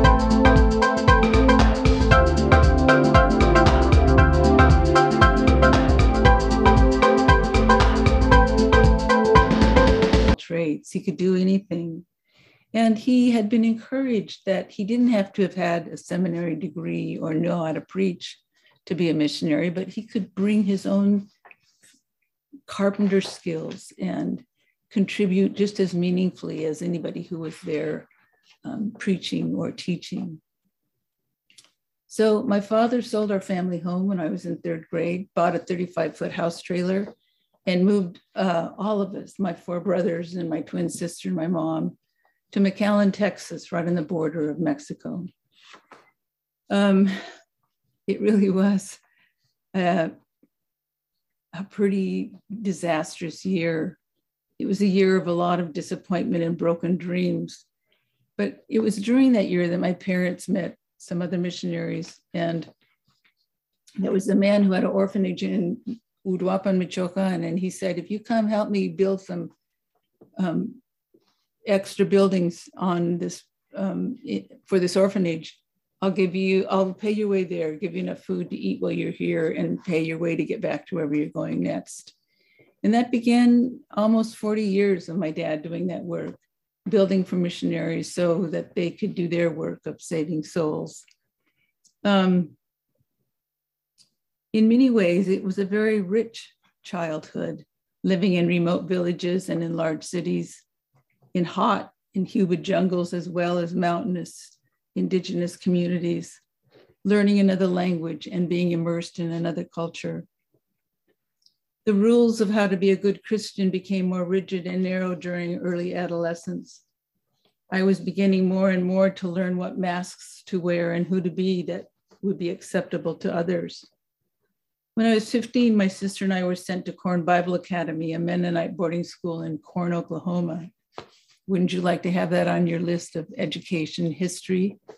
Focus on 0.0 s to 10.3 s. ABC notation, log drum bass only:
X:1
M:4/4
L:1/16
Q:"Swing 16ths" 1/4=116
K:Ddor
V:1 name="Log drum bass" clef=bass
A,,,3 A,,,3 z4 A,,,2 A,,, z G,,, A,,, | D,,3 D,,3 z4 A,,,2 C,,2 D,, C,, | D,,3 D,,3 z4 C,,2 z C,, A,,,2 | A,,,3 A,,,3 z4 G,,,2 A,,,2 C,, A,,, |
A,,,3 A,,,3 z2 G,,, z A,,, G,,, G,,, z A,,, A,,, |]